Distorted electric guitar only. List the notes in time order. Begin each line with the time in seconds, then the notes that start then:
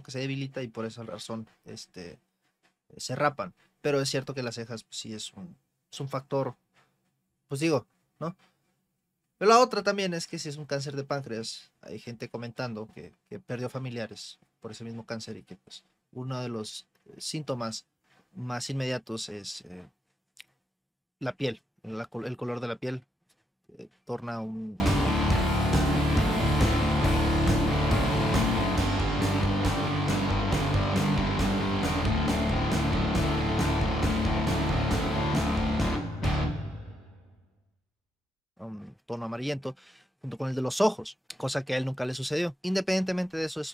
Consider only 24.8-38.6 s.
24.84 G2 D3 G3
25.05 D2 A2 D3
25.29 D2 A2 D3
25.95 A2 D3
26.16 D2 A2 D3
26.38 A2 D3
26.59 D2 A2 D3
26.79 A2 D3
27.02 D2 A2 D3
27.67 A2 D3
27.89 D2 A2 D3
28.11 A2 D3
28.33 D2 A2 D3
28.54 A2 D3
28.75 G2 D3 G3
28.97 D3 G3
29.18 G2 D3 G3
29.39 G2 D3 G3
29.62 G2 D3 G3
29.85 D3 G3
30.08 G2 D3 G3
30.29 D3 G3
30.49 G2 D3 G3
30.73 D3 G3
30.93 G2 D3 G3
31.15 G2 D3 G3
31.37 G2 D3 G3
31.59 D3 G3
31.81 G2 D3 G3
32.04 D2 A2 D3
32.27 D2 A2 D3
32.49 A2 D3
32.70 D2 A2 D3
32.92 D2 A2 D3
33.13 D2 A2 D3
33.37 A2 D3
33.58 D2 A2 D3
33.81 A2 D3
34.04 D2 A2 D3
34.26 A2 D3
34.47 D2 A2 D3
34.70 D2 A2 D3
34.90 D2 A2 D3
35.11 A2 D3
35.34 D2 A2 D3
35.56 A2 D3
35.80 D2 A2 D3
36.23 D2 A2 D3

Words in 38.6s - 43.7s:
un, tono amarillento junto con el de los ojos, cosa que a él nunca le sucedió. Independientemente de eso, es